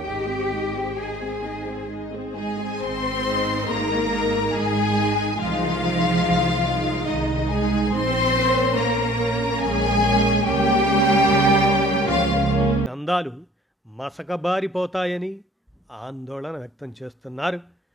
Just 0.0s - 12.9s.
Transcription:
<<
  \new Staff \with { instrumentName = "Violin section" } { \time 3/4 \key aes \major \tempo 4 = 71 << { r2 r8 aes''8 | c'''4 bes''4 aes''4 | f''2 ees''8 aes''8 | c'''4 bes''4 aes''4 |
g''2 f''8 r8 | } \\ { ees''16 c''16 ees''16 c''16 ees''16 c''16 ees''16 c''16 ees''16 c''16 ees''16 c''16 | r2. | r2. | r2. |
r2. | } >> }
  \new Staff \with { instrumentName = "Violin section" } { \time 3/4 \key aes \major g''4 aes''4 r8 aes'8 | c''4 bes'4 aes'4 | f'2 ees'8 aes'8 | c''4 bes'4 aes'4 |
g'2 f'8 r8 | }
  \new Staff \with { instrumentName = "Viola section" } { \time 3/4 \key aes \major <aes ees'>16 <c' aes'>16 <aes ees'>16 <c' aes'>16 <aes ees'>16 <c' aes'>16 <aes ees'>16 <c' aes'>16 <aes ees'>16 <c' aes'>16 <aes ees'>16 <c' aes'>16 | r8 <aes ees'>4 <aes ees'>4 <aes ees'>8 | <aes ees'>8 <aes ees'>4 <aes ees'>4 <aes ees'>8 | r8 <bes des'>4 <bes des'>4 <bes des'>8 |
<bes des'>8 <bes des'>4 <bes des'>4 <bes des'>8 | }
  \new Staff \with { instrumentName = "Cello section" } { \clef bass \time 3/4 \key aes \major g'4 aes'4 r8 aes8 | c'4 bes4 aes4 | f2 ees8 aes8 | c'4 bes4 aes4 |
g2 f8 r8 | }
  \new Staff \with { instrumentName = "Double bass section" } { \clef bass \time 3/4 \key aes \major aes,,2~ aes,,8. r16 | aes,,4 aes,,4 aes,,4 | c,4 c,4 c,4 | bes,,4 bes,,4 bes,,4 |
des,4 des,4 des,4 | }
>>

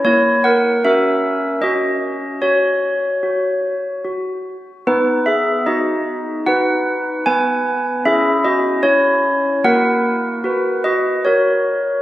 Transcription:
\new Staff \with { instrumentName = "Handbells" } { \time 3/4 \key b \major \tempo 4 = 75 << { <e' cis''>8 <ais' fis''>8 <ais' e''>4 <fis' dis''>4 | <fis' cis''>2 r4 | <dis' b'>8 <gis' e''>8 <fis' dis''>4 <b' fis''>4 | <b' gis''>4 <gis' e''>8 <fis' dis''>8 <e' cis''>4 |
<ais' fis''>4. <fis' dis''>8 <fis' cis''>4 | } \\ { ais4 <cis' fis'>4 cis'4 | r4 fis'4 fis'4 | b4 dis'4 <dis' fis'>4 | b4 <cis' e'>4 cis'4 |
<ais e' fis'>4 <fis' b'>4 ais'4 | } >> }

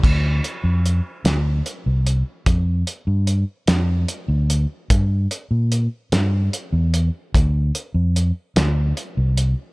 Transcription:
<<
  \new Staff \with { instrumentName = "Fingered electric bass" } { \clef bass \time 6/8 \key d \minor \tempo 4. = 49 d,8 r16 f,8 r16 d,8 r16 c,8 r16 | f,8 r16 g,8 r16 f,8 r16 d,8 r16 | g,8 r16 bes,8 r16 g,8 r16 e,8 r16 | d,8 r16 f,8 r16 d,8 r16 c,8 r16 | }
  \new DrumStaff \with { instrumentName = "Drums" } \drummode { \time 6/8 <cymc bd>8 hh8 hh8 <hh sn>8 hh8 hh8 | <hh bd>8 hh8 hh8 <hh sn>8 hh8 hh8 | <hh bd>8 hh8 hh8 <hh sn>8 hh8 hh8 | <hh bd>8 hh8 hh8 <hh sn>8 hh8 hh8 | }
>>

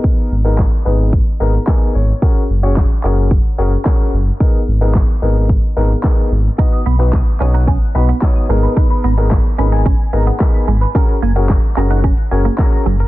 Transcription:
<<
  \new Staff \with { instrumentName = "Synth arpeggio sound" } { \time 4/4 \key gis \minor \tempo 4 = 110 r1 | r1 | r1 | dis''16 dis''16 b''16 r16 dis'''16 r16 dis'''16 fis''16 r8 b''16 r16 dis'''16 dis'''16 r16 b'16 |
b'16 b'16 ais''16 r16 b''16 r16 b''16 gis''16 r8 ais''16 r16 b''16 b''16 r16 b'16 | ais'16 ais'16 gis''16 r16 ais''16 r16 ais''16 fis''16 r8 gis''16 r16 ais''16 ais''16 r16 ais'16 | }
  \new Staff \with { instrumentName = "Grand piano" } { \time 4/4 \key gis \minor << { r2 r8 ais''8 gis''8 cis''8 | r1 | r1 | r1 |
r4. b''8 gis''8. fis''16 gis''4 | r1 | } \\ { <b dis' gis' ais'>8 r16 <b dis' gis' ais'>16 r8 <b dis' gis' b'>8 r8 <b dis' gis' ais'>16 r16 <b dis' gis' ais'>8 r8 | <cis' fis' gis' ais'>16 r8 <cis' fis' gis' cis''>16 r8 <cis' fis' gis' ais'>8 r8 <cis' fis' gis' ais'>16 r16 <cis' fis' gis' ais'>8 r8 | <b dis' gis' ais'>16 r8 <b dis' gis' ais'>16 r8 <b dis' gis' ais'>8 r8 <b dis' gis' ais'>16 r16 <b dis' gis' ais'>8 r8 | <b dis' fis' b'>16 r8 <b dis' fis' b'>16 r8 <b dis' fis' cis''>8 r8 <b dis' fis' b'>16 r16 <b dis' fis' cis''>8 <b dis' gis' ais'>8~ |
<b dis' gis' ais'>8 r16 <b dis' gis' ais'>16 r8 <b dis' gis' ais'>8 r8 <b dis' gis' ais'>16 r16 <b dis' gis' ais'>8 r8 | <cis' fis' gis' ais'>16 r8 <cis' fis' gis' ais'>16 r8 <cis' fis' gis' ais'>8 r8 <cis' fis' gis' ais'>16 r16 <cis' fis' gis' ais'>8 r8 | } >> }
  \new Staff \with { instrumentName = "Clean electric guitar" } { \time 4/4 \key gis \minor r1 | r1 | r1 | dis'16 r16 b16 r8. cis'16 dis'16 cis'16 r8 b16 r8 gis16 r16 |
dis'16 r16 b16 r8. cis'16 dis'16 cis'16 r8 b16 r8 gis16 r16 | cis'16 r16 ais16 r8. cis'16 dis'16 cis'16 r8 ais16 r8 fis16 r16 | }
  \new Staff \with { instrumentName = "Sub bass" } { \clef bass \time 4/4 \key gis \minor r8 gis,,4 gis,,4 gis,,8 r8 gis,,8 | r8 fis,,4 fis,,4 fis,,8 r8 fis,,8 | r8 gis,,4 gis,,4 gis,,8 r8 gis,,8 | r8 b,,4 b,,4 b,,8 r8 gis,,8 |
r8 gis,,4 gis,,4 gis,,8 r8 gis,,8 | r8 fis,,4 fis,,4 fis,,8 r8 fis,,8 | }
  \new DrumStaff \with { instrumentName = "Drums" } \drummode { \time 4/4 bd4 <hc bd sn>4 bd4 <hc bd sn>4 | bd4 <hc bd sn>8 hc8 bd4 <hc bd sn>4 | bd4 <hc bd sn>4 bd4 <hc bd sn>4 | bd4 <hc bd sn>8 hc8 bd4 <hc bd sn>4 |
bd4 <hc bd sn>4 bd4 <hc bd sn>4 | <hh bd>16 hh8 hh16 <hc hh bd sn>16 hh16 hc16 hh16 <hh bd>16 hh8 hh16 <hc hh bd sn>16 hh8 hh16 | }
>>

